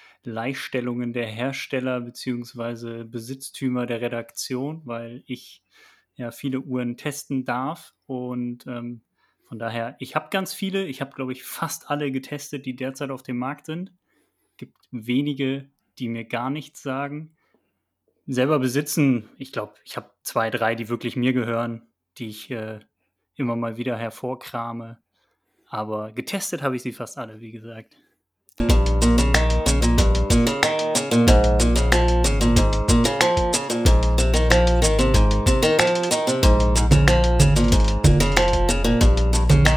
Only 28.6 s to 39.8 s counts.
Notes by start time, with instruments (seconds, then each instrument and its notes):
28.69 sub bass A#1, steel-string acoustic guitar G2, kick, closed hi-hat, shaker
28.86 closed hi-hat
29.02 steel-string acoustic guitar A#2, shaker
29.18 steel-string acoustic guitar C#3, closed hi-hat, shaker
29.34 steel-string acoustic guitar D#3, finger snap, closed hi-hat, shaker
29.50 closed hi-hat
29.66 sub bass A#1, steel-string acoustic guitar C#3, shaker
29.82 steel-string acoustic guitar A#2, closed hi-hat, shaker
29.98 steel-string acoustic guitar G2, kick, closed hi-hat, shaker
30.15 closed hi-hat
30.30 steel-string acoustic guitar A#2, kick, shaker
30.47 steel-string acoustic guitar C#3, closed hi-hat, shaker
30.63 steel-string acoustic guitar D#3, finger snap, closed hi-hat, shaker
30.79 closed hi-hat
30.95 steel-string acoustic guitar C#3, shaker
31.11 steel-string acoustic guitar A#2, shaker
31.27 sub bass A#1, steel-string acoustic guitar G#2, kick, closed hi-hat, shaker
31.44 closed hi-hat
31.60 steel-string acoustic guitar A#2, shaker
31.76 steel-string acoustic guitar C#3, closed hi-hat, shaker
31.92 steel-string acoustic guitar F3, finger snap, closed hi-hat, shaker
32.08 closed hi-hat
32.24 sub bass G#1, steel-string acoustic guitar C#3, shaker
32.41 steel-string acoustic guitar A#2, closed hi-hat, shaker
32.56 steel-string acoustic guitar G#2, kick, closed hi-hat, shaker
32.73 closed hi-hat
32.88 steel-string acoustic guitar A#2, kick, shaker
33.04 steel-string acoustic guitar C#3, closed hi-hat, shaker
33.21 steel-string acoustic guitar F3, finger snap, closed hi-hat, shaker
33.37 kick, closed hi-hat
33.54 steel-string acoustic guitar C#3, shaker
33.70 steel-string acoustic guitar A#2, shaker
33.85 sub bass A#1, steel-string acoustic guitar G#2, kick, closed hi-hat, shaker
34.03 closed hi-hat
34.18 steel-string acoustic guitar C3, shaker
34.34 steel-string acoustic guitar D#3, closed hi-hat, shaker
34.50 steel-string acoustic guitar F3, finger snap, closed hi-hat, shaker
34.67 closed hi-hat
34.82 sub bass G#1, steel-string acoustic guitar D#3, shaker
34.99 steel-string acoustic guitar C3, closed hi-hat, shaker
35.14 steel-string acoustic guitar G#2, kick, closed hi-hat, shaker
35.31 closed hi-hat
35.46 steel-string acoustic guitar C3, kick, shaker
35.63 steel-string acoustic guitar D#3, closed hi-hat, shaker
35.79 steel-string acoustic guitar F3, finger snap, closed hi-hat, shaker
35.87 closed hi-hat
35.95 closed hi-hat
36.03 closed hi-hat
36.11 steel-string acoustic guitar D#3, shaker
36.27 steel-string acoustic guitar C3, shaker
36.43 sub bass A#1, steel-string acoustic guitar G#2, kick, closed hi-hat, shaker
36.60 closed hi-hat
36.76 steel-string acoustic guitar G#2, shaker
36.91 steel-string acoustic guitar C#3, closed hi-hat, low conga, shaker
37.08 steel-string acoustic guitar F3, finger snap, closed hi-hat, shaker
37.24 closed hi-hat
37.39 sub bass G#1, steel-string acoustic guitar C#3, low conga, shaker
37.56 steel-string acoustic guitar A#2, closed hi-hat, shaker
37.60 closed hi-hat
37.64 closed hi-hat
37.68 closed hi-hat
37.72 steel-string acoustic guitar G#2, kick, closed hi-hat, shaker
37.76 closed hi-hat
37.80 closed hi-hat
37.84 closed hi-hat
37.88 closed hi-hat
38.04 sub bass F1, steel-string acoustic guitar A#2, kick, low conga, shaker
38.20 steel-string acoustic guitar C#3, closed hi-hat, shaker
38.26 closed hi-hat
38.32 closed hi-hat
38.37 steel-string acoustic guitar F3, finger snap, closed hi-hat
38.42 closed hi-hat
38.48 closed hi-hat
38.53 kick, closed hi-hat
38.69 steel-string acoustic guitar C#3, shaker
38.84 steel-string acoustic guitar A#2
39.01 sub bass A#1, steel-string acoustic guitar G2, kick, closed hi-hat, shaker
39.17 closed hi-hat
39.33 steel-string acoustic guitar G2, shaker
39.49 steel-string acoustic guitar C#3, closed hi-hat, low conga, shaker
39.65 steel-string acoustic guitar D#3, finger snap, closed hi-hat, shaker